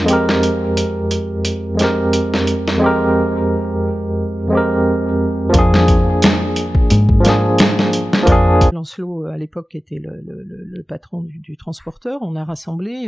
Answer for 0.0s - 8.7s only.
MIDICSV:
0, 0, Header, 1, 4, 480
1, 0, Start_track
1, 0, Tempo, 681818
1, 64, Time_signature, 4, 2, 24, 8
1, 6135, End_track
2, 0, Start_track
2, 0, Title_t, "Tine electric piano"
2, 0, Program_c, 0, 4
2, 0, Control_c, 0, 64, 127
2, 0, Note_on_c, 0, 41, 67
2, 0, Note_on_c, 0, 56, 64
2, 0, Note_on_c, 0, 62, 62
2, 0, Note_on_c, 0, 65, 60
2, 0, Note_on_c, 0, 70, 79
2, 29, Note_off_c, 0, 41, 0
2, 29, Note_on_c, 0, 41, 87
2, 43, Note_off_c, 0, 56, 0
2, 43, Note_on_c, 0, 56, 76
2, 61, Note_on_c, 0, 60, 76
2, 72, Control_c, 0, 64, 0
2, 76, Note_on_c, 0, 67, 81
2, 77, Note_off_c, 0, 62, 0
2, 77, Note_off_c, 0, 65, 0
2, 78, Note_off_c, 0, 70, 0
2, 92, Note_on_c, 0, 70, 90
2, 197, Control_c, 0, 64, 127
2, 1220, Note_off_c, 0, 41, 0
2, 1227, Note_off_c, 0, 56, 0
2, 1231, Note_on_c, 0, 41, 67
2, 1236, Note_off_c, 0, 60, 0
2, 1243, Note_off_c, 0, 67, 0
2, 1248, Note_on_c, 0, 56, 64
2, 1251, Note_off_c, 0, 70, 0
2, 1265, Note_on_c, 0, 60, 61
2, 1280, Note_on_c, 0, 67, 65
2, 1295, Note_on_c, 0, 70, 79
2, 1941, Note_off_c, 0, 41, 0
2, 1949, Note_off_c, 0, 56, 0
2, 1951, Note_on_c, 0, 41, 84
2, 1958, Note_off_c, 0, 60, 0
2, 1965, Note_off_c, 0, 67, 0
2, 1967, Note_on_c, 0, 56, 78
2, 1973, Note_off_c, 0, 70, 0
2, 1983, Note_on_c, 0, 60, 77
2, 1999, Note_on_c, 0, 67, 76
2, 2013, Note_on_c, 0, 70, 92
2, 3141, Note_off_c, 0, 41, 0
2, 3149, Note_off_c, 0, 56, 0
2, 3154, Note_on_c, 0, 41, 75
2, 3157, Note_off_c, 0, 60, 0
2, 3165, Note_off_c, 0, 67, 0
2, 3171, Note_on_c, 0, 56, 69
2, 3172, Note_off_c, 0, 70, 0
2, 3188, Note_on_c, 0, 60, 66
2, 3202, Note_on_c, 0, 67, 68
2, 3219, Note_on_c, 0, 70, 79
2, 3862, Note_off_c, 0, 41, 0
2, 3868, Note_on_c, 0, 53, 96
2, 3871, Note_off_c, 0, 56, 0
2, 3879, Note_off_c, 0, 60, 0
2, 3887, Note_off_c, 0, 67, 0
2, 3891, Note_on_c, 0, 58, 87
2, 3895, Note_off_c, 0, 70, 0
2, 3909, Note_on_c, 0, 62, 86
2, 3913, Control_c, 0, 64, 0
2, 3932, Note_on_c, 0, 68, 108
2, 4023, Control_c, 0, 64, 127
2, 5059, Note_off_c, 0, 53, 0
2, 5071, Note_off_c, 0, 58, 0
2, 5071, Note_on_c, 0, 53, 79
2, 5080, Note_off_c, 0, 62, 0
2, 5091, Note_off_c, 0, 68, 0
2, 5094, Note_on_c, 0, 58, 73
2, 5113, Note_on_c, 0, 62, 68
2, 5133, Note_on_c, 0, 68, 82
2, 5781, Note_off_c, 0, 53, 0
2, 5793, Note_off_c, 0, 58, 0
2, 5793, Note_on_c, 0, 53, 97
2, 5802, Note_off_c, 0, 62, 0
2, 5812, Note_off_c, 0, 68, 0
2, 5813, Note_on_c, 0, 58, 88
2, 5838, Note_on_c, 0, 62, 91
2, 5856, Note_on_c, 0, 68, 101
2, 6135, Note_off_c, 0, 53, 0
2, 6135, Note_off_c, 0, 58, 0
2, 6135, Note_off_c, 0, 62, 0
2, 6135, Note_off_c, 0, 68, 0
2, 6135, End_track
3, 0, Start_track
3, 0, Title_t, "Fingered electric bass"
3, 0, Program_c, 1, 33
3, 3901, Note_on_c, 1, 41, 91
3, 4727, Note_off_c, 1, 41, 0
3, 4867, Note_on_c, 1, 44, 84
3, 5690, Note_off_c, 1, 44, 0
3, 5823, Note_on_c, 1, 41, 94
3, 6135, Note_off_c, 1, 41, 0
3, 6135, End_track
4, 0, Start_track
4, 0, Title_t, "Drums"
4, 58, Note_on_c, 9, 42, 77
4, 129, Note_off_c, 9, 42, 0
4, 203, Note_on_c, 9, 38, 46
4, 274, Note_off_c, 9, 38, 0
4, 304, Note_on_c, 9, 42, 61
4, 374, Note_off_c, 9, 42, 0
4, 543, Note_on_c, 9, 42, 77
4, 614, Note_off_c, 9, 42, 0
4, 781, Note_on_c, 9, 42, 59
4, 851, Note_off_c, 9, 42, 0
4, 1019, Note_on_c, 9, 42, 78
4, 1089, Note_off_c, 9, 42, 0
4, 1261, Note_on_c, 9, 42, 56
4, 1273, Note_on_c, 9, 38, 31
4, 1332, Note_off_c, 9, 42, 0
4, 1344, Note_off_c, 9, 38, 0
4, 1501, Note_on_c, 9, 42, 74
4, 1571, Note_off_c, 9, 42, 0
4, 1645, Note_on_c, 9, 38, 38
4, 1716, Note_off_c, 9, 38, 0
4, 1741, Note_on_c, 9, 42, 57
4, 1811, Note_off_c, 9, 42, 0
4, 1884, Note_on_c, 9, 38, 43
4, 1954, Note_off_c, 9, 38, 0
4, 3899, Note_on_c, 9, 42, 81
4, 3901, Note_on_c, 9, 36, 105
4, 3969, Note_off_c, 9, 42, 0
4, 3972, Note_off_c, 9, 36, 0
4, 4041, Note_on_c, 9, 38, 55
4, 4111, Note_off_c, 9, 38, 0
4, 4141, Note_on_c, 9, 42, 73
4, 4142, Note_on_c, 9, 36, 96
4, 4211, Note_off_c, 9, 42, 0
4, 4212, Note_off_c, 9, 36, 0
4, 4381, Note_on_c, 9, 42, 92
4, 4393, Note_on_c, 9, 38, 125
4, 4451, Note_off_c, 9, 42, 0
4, 4463, Note_off_c, 9, 38, 0
4, 4620, Note_on_c, 9, 42, 70
4, 4690, Note_off_c, 9, 42, 0
4, 4750, Note_on_c, 9, 36, 95
4, 4820, Note_off_c, 9, 36, 0
4, 4860, Note_on_c, 9, 42, 91
4, 4930, Note_off_c, 9, 42, 0
4, 4990, Note_on_c, 9, 36, 89
4, 5061, Note_off_c, 9, 36, 0
4, 5102, Note_on_c, 9, 42, 66
4, 5114, Note_on_c, 9, 38, 38
4, 5172, Note_off_c, 9, 42, 0
4, 5184, Note_off_c, 9, 38, 0
4, 5340, Note_on_c, 9, 42, 83
4, 5352, Note_on_c, 9, 38, 109
4, 5410, Note_off_c, 9, 42, 0
4, 5422, Note_off_c, 9, 38, 0
4, 5484, Note_on_c, 9, 38, 44
4, 5554, Note_off_c, 9, 38, 0
4, 5584, Note_on_c, 9, 42, 67
4, 5654, Note_off_c, 9, 42, 0
4, 5725, Note_on_c, 9, 38, 46
4, 5795, Note_off_c, 9, 38, 0
4, 5822, Note_on_c, 9, 42, 88
4, 5823, Note_on_c, 9, 36, 103
4, 5892, Note_off_c, 9, 42, 0
4, 5893, Note_off_c, 9, 36, 0
4, 6062, Note_on_c, 9, 36, 96
4, 6063, Note_on_c, 9, 42, 68
4, 6133, Note_off_c, 9, 36, 0
4, 6133, Note_off_c, 9, 42, 0
4, 6135, End_track
0, 0, End_of_file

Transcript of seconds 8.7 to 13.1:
Lancelot à l'époque qui était le, le, le patron du, du, transporteur, on a rassemblé